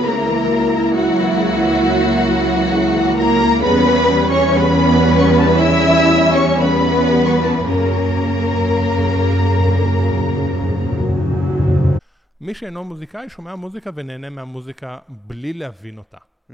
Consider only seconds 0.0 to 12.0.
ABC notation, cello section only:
X:1
M:4/4
L:1/16
Q:1/4=60
K:F#phr
V:1 name="Cello section"
^A,4 F,8- F,2 A,2 | B,3 C B,4 E3 C B,4 | ^A,12 z4 |]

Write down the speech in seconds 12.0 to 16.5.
מי שאינו מוזיקאי שומע מוזיקה ונהנה מהמוזיקה בלי להבין אותה.